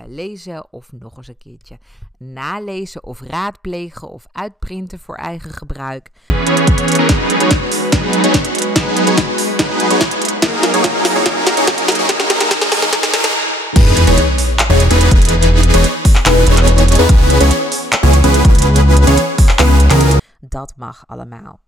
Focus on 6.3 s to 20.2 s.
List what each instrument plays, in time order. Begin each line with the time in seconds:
Already playing: supersaw synth E3 B3 C#4 G#4 B4, analog synth pad E3 C#4 B4
6.47 supersaw synth E3 B3 C#4 G#4 C#5, closed hi-hat
6.57 closed hi-hat
6.67 kick, closed hi-hat
6.78 closed hi-hat
6.88 closed hi-hat
6.92 closed hi-hat
6.95 supersaw synth E3 B3 C#4 G#4 A#4, closed hi-hat
7.09 analog synth pad G#3 F#4, supersaw synth D#4 G#4, kick, snare, closed hi-hat, riser
7.30 closed hi-hat
7.40 supersaw synth F#3 B3 D#4 G#4 C#5, closed hi-hat
7.51 kick, snare, closed hi-hat
7.72 open hi-hat
7.92 supersaw synth F#3 B3 D#4 G#4 B4, kick, snare, closed hi-hat
8.13 closed hi-hat
8.24 supersaw synth F#3 B3 D#4 G#4 C#5, closed hi-hat
8.34 kick, snare, closed hi-hat
8.45 closed hi-hat
8.55 closed hi-hat
8.58 closed hi-hat
8.62 closed hi-hat
8.76 supersaw synth F#3 B3 D#4 G#4 B4, kick, snare, closed hi-hat
8.97 closed hi-hat
9.07 supersaw synth F#3 B3 D#4 G#4 C#5, closed hi-hat
9.17 kick, snare, closed hi-hat
9.38 open hi-hat
9.59 supersaw synth F#3 B3 D#4 G#4 B4, kick, snare, closed hi-hat
9.80 closed hi-hat
9.90 supersaw synth F#3 B3 D#4 G#4 C#5, closed hi-hat
10.01 kick, snare, closed hi-hat
10.11 closed hi-hat
10.22 closed hi-hat
10.25 closed hi-hat
10.29 closed hi-hat
10.42 analog synth pad F#3 E4 A#4, supersaw synth F#3 A#3 D#4 G#4 A#4, kick, snare, closed hi-hat
10.63 snare, closed hi-hat
10.74 supersaw synth F#3 A#3 D#4 G#4 C#5, closed hi-hat
10.84 supersaw synth F#3 A#3 D#4 G#4 A#4, kick, snare, closed hi-hat
11.05 snare, open hi-hat
11.16 supersaw synth F#3 A#3 D#4 G#4 C#5
11.26 supersaw synth F#3 A#3 D#4 G#4 A#4, kick, snare, closed hi-hat
11.47 snare, closed hi-hat
11.57 supersaw synth F#3 A#3 D#4 G#4 C#5, closed hi-hat
11.67 supersaw synth F#3 A#3 D#4 G#4 A#4, kick, snare, closed hi-hat
11.78 closed hi-hat
11.88 snare, closed hi-hat
11.92 closed hi-hat
11.95 supersaw synth F#3 A#3 D#4 G#4 C#5, closed hi-hat
12.09 supersaw synth F#3 A#3 D#4 G#4 A#4, kick, snare, closed hi-hat
12.20 snare
12.30 supersaw synth F#3 A#3 D#4 G#4 A#4, snare, closed hi-hat
12.41 snare, closed hi-hat
12.51 supersaw synth F#3 A#3 D#4 G#4 A#4, kick, snare, closed hi-hat
12.62 snare
12.72 supersaw synth F#3 A#3 D#4 G#4 A#4, snare, open hi-hat
12.82 snare
12.93 supersaw synth F#3 A#3 D#4 G#4 A#4, kick, snare, closed hi-hat
13.03 snare
13.13 supersaw synth F#3 A#3 D#4 G#4 A#4, snare, closed hi-hat
13.24 snare, closed hi-hat
13.76 analog synth bass E1, supersaw synth E3 B3 D#4 G#4 B4, digital synth lead B4, kick, closed hi-hat, crash, sub drop
13.97 closed hi-hat
14.07 analog synth bass E1, supersaw synth E3 B3 D#4 G#4 C#5, digital synth lead C#5, closed hi-hat
14.18 closed hi-hat
14.38 open hi-hat
14.59 clap, closed hi-hat
14.70 analog synth bass E1, supersaw synth E3 B3 D#4 G#4 C#5, digital synth lead C#5
14.80 closed hi-hat
14.90 analog synth bass E1, supersaw synth E3 B3 D#4 G#4 B4, digital synth lead B4, closed hi-hat
15.01 closed hi-hat
15.11 analog synth bass E1, supersaw synth B3 D#4 G#4 B4, kick, closed hi-hat
15.22 closed hi-hat
15.25 closed hi-hat
15.29 closed hi-hat
15.43 closed hi-hat
15.63 closed hi-hat
15.74 analog synth bass E1, supersaw synth E3 B3 D#4 G#4 C#5, digital synth lead C#5, closed hi-hat
15.84 closed hi-hat
16.05 kick, open hi-hat
16.15 clap
16.26 analog synth bass E1, supersaw synth E3 B3 D#4 G#4 B4, digital synth lead B4, clap, closed hi-hat
16.46 analog synth bass E1, supersaw synth E3 B3 D#4 G#4 C#5, digital synth lead C#5, closed hi-hat
16.57 clap, closed hi-hat
16.68 closed hi-hat
16.78 closed hi-hat
16.88 closed hi-hat
16.92 closed hi-hat
16.95 analog synth bass E2, supersaw synth E3 B3 D#4 G#4 B4, digital synth lead B4, closed hi-hat
17.09 analog synth bass C#2, supersaw synth B3 C#4 B4, kick, closed hi-hat
17.30 closed hi-hat
17.40 analog synth bass C#2, supersaw synth E3 B3 C#4 G#4 C#5, digital synth lead C#5, closed hi-hat
17.51 closed hi-hat
17.72 open hi-hat
17.93 clap, closed hi-hat
18.03 analog synth bass C#2, supersaw synth E3 B3 C#4 G#4 C#5, digital synth lead C#5
18.13 closed hi-hat
18.24 analog synth bass C#2, supersaw synth E3 B3 C#4 G#4 B4, digital synth lead B4, closed hi-hat
18.34 closed hi-hat
18.45 analog synth bass C#2, supersaw synth E3 B3 C#4 G#4 B4, digital synth lead B4, kick, closed hi-hat
18.55 closed hi-hat
18.59 closed hi-hat
18.62 closed hi-hat
18.76 closed hi-hat
18.97 closed hi-hat
19.07 analog synth bass C#2, supersaw synth E3 B3 C#4 G#4 C#5, digital synth lead C#5, closed hi-hat
19.17 closed hi-hat
19.38 kick, open hi-hat
19.49 clap
19.59 analog synth bass C#2, supersaw synth E3 B3 C#4 G#4 B4, digital synth lead B4, clap, closed hi-hat
19.80 closed hi-hat
19.90 analog synth bass C#2, supersaw synth E3 B3 C#4 G#4 A#4, digital synth lead A#4, clap, closed hi-hat
20.01 closed hi-hat
20.11 closed hi-hat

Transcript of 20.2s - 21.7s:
Dat mag allemaal.